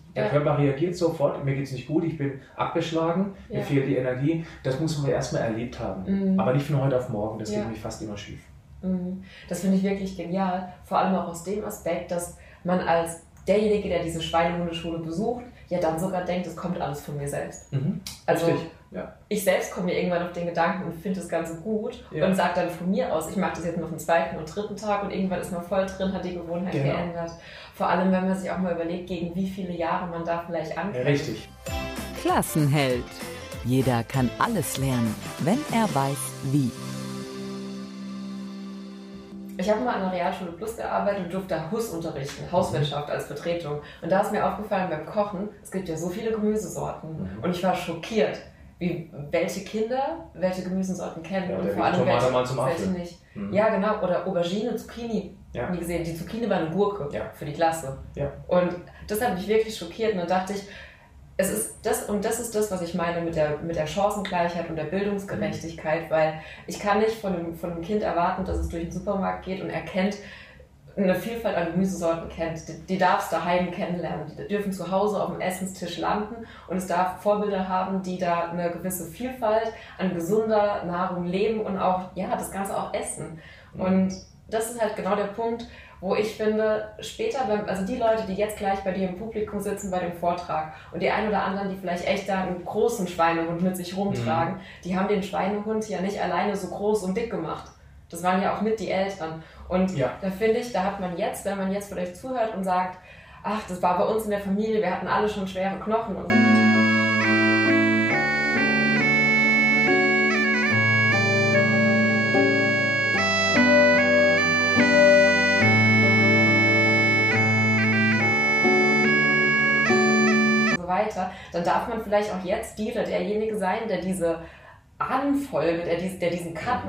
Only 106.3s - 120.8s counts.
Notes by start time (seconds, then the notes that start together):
Already playing: A2 A3 E4 C#5
106.31 B3 F#4
106.55 C#4
106.74 E4
107.21 E4 G4 E5
107.65 A3 C#4 E4
107.70 E4
108.10 D2 D3 C#4 A4 F#5
108.14 F#4
108.55 A3 C#4 G4
108.97 A3 B4
109.01 A4
109.86 A3 C#4 F#4 C#5
110.30 E5
110.35 D5
110.44 C#5
110.54 B4
110.64 D5
110.69 A2 C#3 A3 G4 C#5
111.12 G3 G4 D5
111.53 G3 C#5
112.33 G3 C#4 G4
113.13 G2 E3 B3 G4
113.18 E5
113.54 G3 B3 D4 B4
113.95 G3 C#5
114.38 D5
114.75 G3 B3 D4
114.80 B4
115.60 A2 D3 A3 A4
116.02 G3 A3 E4
116.46 G3
117.32 A2 C#3 B4
117.36 A4
117.79 G4
117.84 A4
117.93 G4
118.13 B4
118.19 D2 C#3 D3 F#4 A4
118.63 A3 C#4 F#4
119.04 A3 C#5
119.86 A3 D5 E5
119.90 F#4
120.27 E5
120.32 D5
120.67 D5 E5
120.71 E2 G4